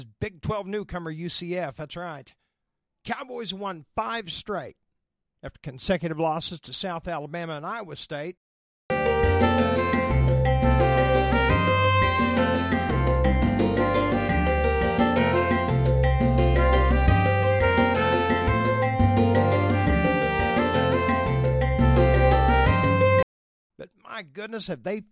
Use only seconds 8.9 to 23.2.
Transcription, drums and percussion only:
9.06 high conga soft
9.23 cowbell medium
9.23 high conga soft
9.23 claves medium
9.41 cowbell medium
9.41 high conga medium
9.58 cowbell medium
9.58 high conga soft
9.76 cowbell medium
9.76 high conga soft
9.93 cowbell medium
9.93 high conga medium
9.93 claves medium
10.10 cowbell medium
10.10 high conga soft
10.28 cowbell loud
10.28 high conga soft
10.45 high conga soft
10.45 claves medium
10.62 cowbell medium
10.62 high conga medium
10.80 cowbell medium
10.97 cowbell loud
10.97 high conga soft
10.97 claves medium
11.15 cowbell medium
11.15 high conga soft
11.32 cowbell medium
11.32 high conga medium
11.50 high conga soft
11.50 low conga medium
11.50 claves medium
11.67 cowbell loud
11.67 high conga soft
11.85 high conga soft
12.02 cowbell medium
12.02 high conga soft
12.02 claves medium
12.19 cowbell medium
12.19 high conga medium
12.37 cowbell medium
12.37 high conga soft
12.55 cowbell medium
12.55 high conga soft
12.72 cowbell medium
12.72 high conga medium
12.72 claves medium
12.90 cowbell medium
12.90 high bongo medium
12.90 high conga soft
13.07 cowbell loud
13.07 high bongo medium
13.07 high conga soft
13.24 low bongo medium
13.24 high conga soft
13.24 claves medium
13.42 cowbell medium
13.42 low bongo medium
13.42 high conga medium
13.60 cowbell medium
13.60 low bongo medium
13.77 cowbell loud
13.77 high conga soft
13.77 claves medium
13.95 cowbell medium
13.95 high conga soft
14.12 cowbell medium
14.12 high conga medium
14.29 high conga soft
14.29 low conga medium
14.29 claves medium
14.47 cowbell loud
14.47 high conga soft
14.64 high conga soft
14.81 cowbell medium
14.81 high conga soft
14.81 claves medium
14.98 cowbell medium
14.98 high conga medium
15.16 cowbell loud
15.16 high conga soft
15.34 cowbell medium
15.34 high conga soft
15.51 cowbell medium
15.51 high conga medium
15.51 claves medium
15.68 cowbell medium
15.68 high conga soft
15.86 cowbell loud
15.86 high conga soft
16.03 high conga soft
16.03 claves medium
16.21 cowbell medium
16.21 high conga medium
16.39 cowbell medium
16.56 cowbell loud
16.56 high conga soft
16.56 claves medium
16.73 cowbell medium
16.73 high conga soft
16.90 cowbell medium
16.90 high conga medium
17.08 high conga soft
17.08 low conga medium
17.08 claves medium
17.26 cowbell loud
17.26 high conga soft
17.43 high conga soft
17.60 cowbell medium
17.60 high conga soft
17.60 claves medium
17.78 cowbell medium
17.78 high conga medium
17.95 cowbell loud
17.95 high conga soft
18.12 cowbell medium
18.12 high conga soft
18.30 cowbell medium
18.30 high conga medium
18.30 claves medium
18.47 cowbell medium
18.47 high conga soft
18.65 cowbell loud
18.65 high conga soft
18.82 high conga soft
18.82 claves medium
18.99 cowbell medium
18.99 high conga medium
19.17 cowbell medium
19.17 high conga medium
19.34 cowbell loud
19.34 high conga soft
19.34 claves medium
19.52 cowbell medium
19.52 high conga soft
19.70 cowbell medium
19.70 high conga medium
19.87 high conga soft
19.87 low conga medium
19.87 claves medium
20.04 cowbell medium
20.04 high conga soft
20.04 low conga medium
20.22 high conga soft
20.39 cowbell medium
20.39 high conga soft
20.39 claves medium
20.56 cowbell medium
20.56 high conga medium
20.74 cowbell loud
20.74 high conga soft
20.91 cowbell medium
20.91 high conga soft
21.08 cowbell medium
21.08 high conga medium
21.08 claves medium
21.26 cowbell medium
21.26 high conga soft
21.44 cowbell loud
21.44 high conga soft
21.61 high conga soft
21.61 claves medium
21.79 cowbell medium
21.79 high conga medium
21.96 cowbell medium
22.14 cowbell loud
22.14 high conga soft
22.14 claves medium
22.31 cowbell medium
22.31 high conga soft
22.48 cowbell medium
22.48 high conga medium
22.66 high conga soft
22.66 low conga medium
22.66 claves medium
22.83 cowbell medium
22.83 high conga soft
22.83 low conga medium
23.01 high conga soft
23.18 cowbell medium
23.18 high conga soft
23.18 claves medium

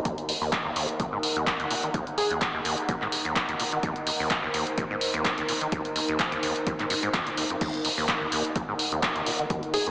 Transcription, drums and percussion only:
0.05 kick loud
0.05 closed hi-hat medium
0.18 closed hi-hat soft
0.29 open hi-hat loud
0.52 kick loud
0.52 clap loud
0.52 closed hi-hat medium
0.76 open hi-hat medium
0.89 closed hi-hat soft
1.00 kick loud
1.00 closed hi-hat medium
1.23 open hi-hat loud
1.36 closed hi-hat soft
1.47 kick loud
1.47 clap loud
1.47 closed hi-hat medium
1.60 closed hi-hat soft
1.71 open hi-hat medium
1.83 closed hi-hat soft
1.94 kick loud
1.94 closed hi-hat medium
2.07 closed hi-hat soft
2.18 open hi-hat loud
2.31 closed hi-hat soft
2.41 kick loud
2.41 clap loud
2.41 closed hi-hat medium
2.65 open hi-hat medium
2.78 closed hi-hat soft
2.89 kick loud
2.89 closed hi-hat medium
3.02 clap soft
3.12 open hi-hat loud
3.25 closed hi-hat soft
3.36 kick medium
3.36 clap loud
3.36 closed hi-hat medium
3.49 closed hi-hat soft
3.60 open hi-hat medium
3.72 closed hi-hat soft
3.83 kick loud
3.83 closed hi-hat medium
3.96 closed hi-hat soft
4.07 open hi-hat loud
4.30 kick loud
4.30 clap loud
4.30 closed hi-hat medium
4.54 open hi-hat medium
4.67 closed hi-hat medium
4.78 kick loud
4.78 closed hi-hat medium
5.01 open hi-hat loud
5.14 closed hi-hat soft
5.25 kick loud
5.25 clap loud
5.25 closed hi-hat medium
5.38 closed hi-hat soft
5.49 open hi-hat medium
5.61 closed hi-hat soft
5.72 kick loud
5.72 closed hi-hat medium
5.85 closed hi-hat soft
5.96 open hi-hat medium
6.08 closed hi-hat soft
6.19 kick loud
6.19 clap loud
6.19 closed hi-hat medium
6.32 closed hi-hat soft
6.43 open hi-hat medium
6.56 closed hi-hat medium
6.67 kick loud
6.67 closed hi-hat medium
6.79 clap soft
6.79 closed hi-hat soft
6.90 open hi-hat loud
7.03 closed hi-hat medium
7.14 kick loud
7.14 clap loud
7.14 closed hi-hat medium
7.27 closed hi-hat soft
7.37 open hi-hat medium
7.50 closed hi-hat soft
7.61 kick loud
7.61 closed hi-hat medium
7.61 crash medium
7.74 closed hi-hat soft
7.85 open hi-hat loud
8.08 kick loud
8.08 clap loud
8.08 closed hi-hat medium
8.32 open hi-hat medium
8.45 closed hi-hat medium
8.56 kick loud
8.56 closed hi-hat medium
8.79 open hi-hat loud
8.92 closed hi-hat soft
9.03 kick loud
9.03 clap loud
9.03 closed hi-hat medium
9.16 closed hi-hat soft
9.26 open hi-hat medium
9.39 closed hi-hat soft
9.50 kick loud
9.50 closed hi-hat medium
9.63 closed hi-hat soft
9.74 open hi-hat loud
9.86 closed hi-hat soft

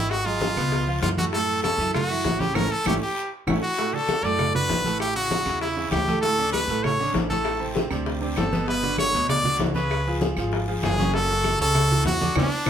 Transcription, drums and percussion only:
0.11 high bongo medium
0.11 long guiro medium
0.11 claves medium
0.27 high conga soft
0.41 high bongo medium
0.41 high conga medium
0.41 short guiro medium
0.57 high bongo soft
0.57 high conga soft
0.57 short guiro medium
0.57 claves medium
0.72 high bongo medium
0.72 high conga soft
0.72 long guiro medium
0.87 high bongo soft
0.87 high conga soft
1.02 high bongo medium
1.02 low bongo medium
1.02 high conga medium
1.02 short guiro medium
1.02 claves medium
1.18 high bongo soft
1.18 high conga medium
1.18 short guiro medium
1.33 high bongo medium
1.33 high conga soft
1.33 long guiro medium
1.49 high conga soft
1.64 high bongo medium
1.64 high conga medium
1.64 short guiro medium
1.64 claves medium
1.79 high conga soft
1.79 short guiro medium
1.94 high bongo medium
1.94 high conga soft
1.94 low conga medium
1.94 long guiro medium
1.94 claves medium
2.10 high conga soft
2.25 high bongo medium
2.25 low bongo medium
2.25 high conga medium
2.25 short guiro medium
2.40 high conga medium
2.40 short guiro medium
2.55 low bongo loud
2.55 high conga loud
2.55 long guiro medium
2.55 claves loud
2.86 low bongo loud
2.86 high conga medium
2.86 long guiro loud
2.86 claves loud
3.47 low bongo loud
3.47 high conga loud
3.47 long guiro medium
3.47 claves loud
3.78 high bongo medium
3.78 high conga soft
3.78 long guiro medium
3.94 high conga soft
4.09 high bongo medium
4.09 high conga medium
4.09 short guiro medium
4.09 claves medium
4.24 high conga soft
4.24 short guiro medium
4.39 high bongo medium
4.39 high conga soft
4.39 low conga medium
4.39 long guiro medium
4.39 claves medium
4.55 high conga soft
4.55 low conga medium
4.70 high bongo medium
4.70 low bongo medium
4.70 high conga medium
4.70 short guiro medium
4.85 high conga medium
4.85 short guiro medium
5.00 high bongo medium
5.00 high conga soft
5.00 long guiro medium
5.00 claves medium
5.16 high conga soft
5.31 high bongo medium
5.31 high conga medium
5.31 short guiro medium
5.46 high bongo soft
5.46 high conga soft
5.46 short guiro medium
5.46 claves medium
5.62 high bongo medium
5.62 high conga soft
5.62 long guiro medium
5.77 high bongo soft
5.77 high conga soft
5.92 high bongo medium
5.92 low bongo medium
5.92 high conga medium
5.92 short guiro medium
5.92 claves medium
6.07 high bongo soft
6.07 high conga medium
6.07 short guiro medium
6.23 high bongo medium
6.23 high conga soft
6.39 high conga soft
6.53 high bongo medium
6.53 high conga medium
6.53 short guiro medium
6.53 claves medium
6.69 high conga soft
6.69 short guiro medium
6.84 high bongo medium
6.84 high conga soft
6.84 low conga medium
6.84 long guiro medium
6.84 claves medium
7.00 high conga soft
7.14 high bongo medium
7.14 low bongo medium
7.14 high conga medium
7.14 short guiro medium
7.30 high conga medium
7.30 short guiro medium
7.45 high bongo medium
7.45 high conga soft
7.45 long guiro medium
7.45 claves medium
7.61 high conga soft
7.75 high bongo medium
7.75 high conga medium
7.75 short guiro medium
7.91 high bongo soft
7.91 high conga soft
7.91 short guiro medium
7.91 claves medium
8.06 high bongo medium
8.06 high conga soft
8.06 long guiro medium
8.22 high bongo soft
8.22 high conga soft
8.36 high bongo medium
8.36 low bongo medium
8.36 high conga medium
8.36 short guiro medium
8.36 claves medium
8.52 high bongo soft
8.52 high conga medium
8.52 short guiro medium
8.67 high bongo medium
8.67 high conga soft
8.67 long guiro medium
8.84 high conga soft
8.98 high bongo medium
8.98 high conga medium
8.98 short guiro medium
8.98 claves medium
9.13 high conga soft
9.13 short guiro medium
9.29 high bongo medium
9.29 high conga soft
9.29 low conga medium
9.29 long guiro medium
9.29 claves medium
9.44 high conga soft
9.44 low conga medium
9.59 high bongo medium
9.59 low bongo medium
9.59 high conga medium
9.59 short guiro medium
9.75 high conga medium
9.75 short guiro medium
9.90 high bongo medium
9.90 high conga soft
9.90 long guiro medium
9.90 claves medium
10.06 high conga soft
10.21 high bongo medium
10.21 high conga loud
10.21 short guiro medium
10.37 high bongo soft
10.37 high conga soft
10.37 short guiro medium
10.37 claves medium
10.52 high bongo medium
10.52 high conga soft
10.52 long guiro medium
10.68 high bongo soft
10.68 high conga soft
10.83 high bongo medium
10.83 low bongo medium
10.83 high conga medium
10.83 short guiro medium
10.83 claves medium
10.98 high bongo soft
10.98 high conga medium
10.98 short guiro medium
11.13 high bongo medium
11.13 high conga soft
11.13 long guiro medium
11.30 high conga soft
11.44 high bongo medium
11.44 high conga medium
11.44 short guiro medium
11.44 claves medium
11.59 high conga soft
11.59 short guiro medium
11.75 high bongo medium
11.75 high conga soft
11.75 low conga medium
11.75 claves medium
11.91 high conga soft
11.91 low conga medium
12.06 high bongo medium
12.06 low bongo medium
12.06 high conga medium
12.06 short guiro medium
12.20 high conga medium
12.20 short guiro medium
12.36 low bongo loud
12.36 low conga loud
12.36 long guiro loud
12.36 claves loud
12.66 low bongo loud
12.66 low conga loud
12.66 long guiro loud
12.66 claves loud

